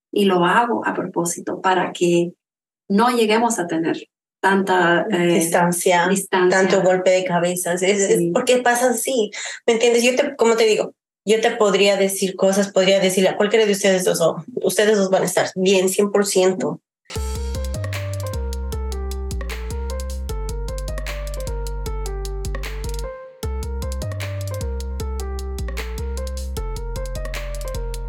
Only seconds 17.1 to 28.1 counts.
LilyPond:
<<
  \new Staff \with { instrumentName = "Grand piano" } { \time 4/4 \key c \dorian \tempo 4 = 153 a'8 bes'8 c''8 ees''8 d''8. c''16 bes'4 | a'8 g'4. a'8 bes'8 c''8 r8 | a'8 bes'8 c''8 ees''8 d''8. c''16 bes'4 | a'8 g'4. a'8 bes'8 c''8 r8 |
a'8 bes'8 c''8 ees''8 d''8. c''16 bes'4 | a'8 g'4. a'8 bes'8 c''8 r8 | a'8 bes'8 c''8 ees''8 d''8. c''16 bes'4 | }
  \new Staff \with { instrumentName = "808-style bass" } { \clef bass \time 4/4 \key c \dorian c,8 c,8 c,8 g,4. c,4 | c,4. bes,,4 c,4. | g,,8 g,,8 g,,8 g,,4. g,,4 | g,,4. g,,4 g,,8 r4 |
c,8 c,8 c,8 g,4. c,4 | c,4. bes,,4 c,4. | f,,8 f,,8 f,,8 f,,4. f,,4 | }
  \new DrumStaff \with { instrumentName = "Drums" } \drummode { \time 4/4 <cymc hh>8 hh8 hh16 hh16 hh16 <hh ss>16 \tuplet 3/2 { <hc hh>16 r16 r16 hh16 hh16 hh16 } hh8 hh8 | hh8 hh8 hh8 hh16 ss16 <hc hh>8 hh8 hh16 hh16 hho8 | hh8 hh8 hh16 hh16 hh16 <hh ss>16 \tuplet 3/2 { <hc hh>16 r16 r16 hh16 hh16 hh16 } hh8 hh8 | hh8 hh8 hh8 hh16 ss16 <hc hh>8 hh32 hh32 hh32 hh32 r4 |
hh8 hh8 hh16 hh16 hh16 <hh ss>16 \tuplet 3/2 { <hc hh>16 r16 r16 hh16 hh16 hh16 } hh8 hh8 | hh8 hh8 hh8 hh16 ss16 <hc hh>8 hh8 hh16 hh16 hho8 | hh8 hh8 hh16 hh16 hh16 <hh ss>16 \tuplet 3/2 { <hc hh>16 r16 r16 hh16 hh16 hh16 } hh8 hh8 | }
>>